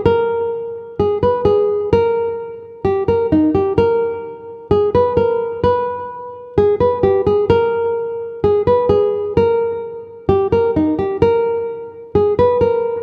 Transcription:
0.06 0.95 A#4 loud
1.00 1.17 G#4 medium
1.23 1.40 B4 medium
1.45 1.89 G#4 medium
1.93 2.81 A#4 loud
2.85 3.02 G4 medium
3.08 3.26 A#4 medium
3.32 3.50 D#4 medium
3.55 3.72 G4 medium
3.78 4.67 A#4 loud
4.71 4.89 G#4 medium
4.95 5.12 B4 medium
5.17 5.61 A#4 medium
5.64 6.53 B4 loud
6.58 6.75 G#4 loud
6.80 6.98 B4 medium
7.03 7.21 G4 medium
7.27 7.44 G#4 medium
7.50 8.39 A#4 loud
8.44 8.61 G#4 medium
8.67 8.85 B4 medium
8.89 9.33 G#4 medium
9.37 10.26 A#4 loud
10.29 10.47 G4 medium
10.52 10.70 A#4 medium
10.76 10.94 D#4 medium
10.99 11.16 G4 medium
11.22 12.11 A#4 loud
12.15 12.33 G#4 medium
12.39 12.56 B4 medium
12.61 13.03 A#4 medium

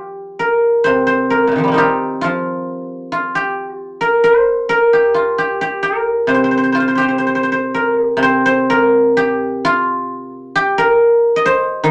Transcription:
0.00 1.34 F3 medium
0.00 1.77 F4 medium
0.00 1.77 G4 medium
0.39 1.30 A#4 medium
0.84 1.50 C3 soft
0.84 1.06 C5 medium
1.07 3.05 C5 medium
1.30 3.43 A#4 medium
1.47 1.78 A#2 soft
1.52 1.74 C3 soft
1.56 1.83 D#3 soft
1.56 1.80 F3 soft
1.64 1.83 G3 soft
1.64 4.90 A#3 soft
1.72 4.72 C4 soft
1.72 4.45 D#4 soft
1.77 2.21 F4 soft
1.77 3.35 G4 medium
2.21 4.94 F3 soft
2.21 3.12 F4 medium
3.12 3.76 F4 medium
3.35 3.76 G4 medium
3.76 4.93 F4 medium
4.01 4.69 A#4 medium
4.24 6.22 C5 medium
4.69 5.82 A#4 medium
4.93 5.38 G4 medium
5.14 6.74 F4 medium
5.38 5.61 G4 medium
5.61 6.97 G4 medium
5.83 7.74 A#4 medium
6.27 8.16 C3 soft
6.27 6.34 C5 medium
6.34 6.44 C5 soft
6.44 6.51 C5 soft
6.51 6.57 C5 soft
6.57 6.63 C5 soft
6.64 6.72 C5 soft
6.72 9.27 F4 medium
6.72 6.80 C5 soft
6.80 6.87 C5 soft
6.88 6.95 C5 soft
6.95 8.03 G4 medium
6.95 7.01 C5 soft
7.01 7.08 C5 soft
7.08 7.18 C5 soft
7.18 7.26 C5 soft
7.27 7.35 C5 soft
7.35 7.43 C5 soft
7.43 7.51 C5 soft
7.52 8.22 C5 soft
7.74 8.03 A#4 medium
8.03 8.69 G4 medium
8.17 10.95 C3 medium
8.23 8.45 C5 medium
8.46 10.44 C5 medium
8.70 10.78 A#4 medium
9.17 10.55 G4 medium
9.65 11.90 F4 medium
10.55 11.90 G4 medium
10.78 11.90 A#4 medium
11.36 11.90 D#5 medium
11.46 11.90 C5 medium
11.84 11.90 D#3 medium

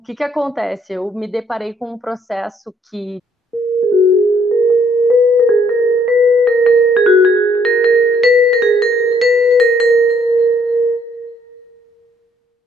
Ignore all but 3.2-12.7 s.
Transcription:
3.53 3.81 A#4 loud
3.83 3.91 G#4 medium
3.92 4.09 F#4 medium
4.12 4.49 G#4 medium
4.51 4.68 A#4 medium
4.70 5.07 A#4 medium
5.10 5.38 B4 loud
5.40 5.47 A#4 medium
5.49 5.66 G#4 medium
5.69 6.06 A#4 medium
6.08 6.45 B4 medium
6.47 6.64 A#4 medium
6.66 6.95 A#4 medium
6.97 7.04 G#4 medium
7.06 7.23 F#4 medium
7.25 7.62 G#4 medium
7.65 7.81 A#4 medium
7.84 8.21 A#4 medium
8.23 8.52 B4 medium
8.53 8.61 A#4 medium
8.62 8.79 G#4 medium
8.82 9.19 A#4 medium
9.21 9.58 B4 medium
9.60 9.77 A#4 medium
9.80 10.94 A#4 medium

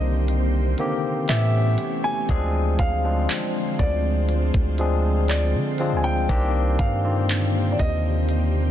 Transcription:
0.00 0.75 C2 loud
0.00 1.26 C3 medium
0.00 0.23 D3 medium
0.00 0.79 D#3 loud
0.00 0.79 A#3 medium
0.00 1.26 A#3 medium
0.00 0.80 C4 medium
0.00 1.26 C4 medium
0.00 1.31 D4 medium
0.00 0.81 G4 loud
0.00 1.26 G4 medium
0.00 1.31 A#4 medium
0.00 1.26 C5 medium
0.00 1.34 D#5 loud
0.28 closed hi-hat medium
0.78 1.30 D3 medium
0.78 1.29 D#3 medium
0.78 1.29 A#3 medium
0.78 1.29 C4 medium
0.78 1.30 G4 medium
0.78 closed hi-hat medium
1.28 1.77 A2 loud
1.28 2.09 E3 medium
1.28 2.28 E3 medium
1.28 2.28 A3 medium
1.28 2.09 A3 medium
1.28 2.10 B3 medium
1.28 2.28 C#4 medium
1.28 2.10 C#4 medium
1.28 2.28 G4 medium
1.28 2.10 G4 medium
1.28 2.28 C#5 medium
1.28 2.06 E5 loud
1.28 clap loud
1.28 closed hi-hat medium
1.78 closed hi-hat medium
2.04 2.81 G#5 loud
2.29 2.77 D2 loud
2.29 6.25 D3 medium
2.29 2.80 F3 loud
2.29 6.25 G#3 medium
2.29 2.80 G#3 medium
2.29 8.71 C4 medium
2.29 2.80 C4 medium
2.29 2.80 D4 medium
2.29 6.25 F4 medium
2.29 2.81 G#4 loud
2.29 8.71 C5 medium
2.29 kick loud
2.29 closed hi-hat medium
2.79 3.27 D2 loud
2.79 3.82 F5 loud
2.79 kick medium
2.79 closed hi-hat medium
3.04 4.22 F3 medium
3.04 4.23 G#3 medium
3.04 4.23 C4 medium
3.04 4.23 D4 medium
3.04 4.23 F4 medium
3.30 clap loud
3.30 closed hi-hat medium
3.79 4.51 D2 loud
3.79 5.28 D5 loud
3.79 kick medium
3.79 closed hi-hat medium
4.29 closed hi-hat medium
4.54 5.56 D2 loud
4.54 kick loud
4.78 5.47 F3 medium
4.78 5.47 G#3 medium
4.78 5.47 C4 medium
4.78 5.47 D4 medium
4.78 5.48 G#4 medium
4.78 closed hi-hat medium
5.28 5.99 D5 medium
5.28 clap loud
5.28 closed hi-hat medium
5.55 5.94 D3 loud
5.78 6.13 F3 medium
5.78 6.13 G#3 medium
5.78 6.13 C4 medium
5.78 6.14 D4 medium
5.78 6.14 F4 medium
5.78 open hi-hat medium
5.92 6.28 D2 loud
5.97 6.04 G#5 medium
6.04 6.81 G5 loud
6.29 6.77 C2 loud
6.29 8.71 C3 medium
6.29 6.80 D#3 loud
6.29 6.80 A#3 medium
6.29 8.71 A#3 medium
6.29 6.80 C4 medium
6.29 6.80 D4 medium
6.29 8.71 G4 medium
6.29 6.81 G4 loud
6.29 kick loud
6.29 closed hi-hat medium
6.79 7.75 G2 loud
6.79 7.75 F5 loud
6.79 kick medium
6.79 closed hi-hat medium
7.04 8.23 D3 medium
7.04 8.22 D#3 medium
7.04 8.23 A#3 medium
7.04 8.23 C4 medium
7.04 8.23 F4 medium
7.30 clap loud
7.30 closed hi-hat medium
7.72 7.79 D5 medium
7.79 8.71 D#2 loud
7.79 8.71 D#5 loud
7.79 kick medium
7.79 closed hi-hat medium
8.29 closed hi-hat medium

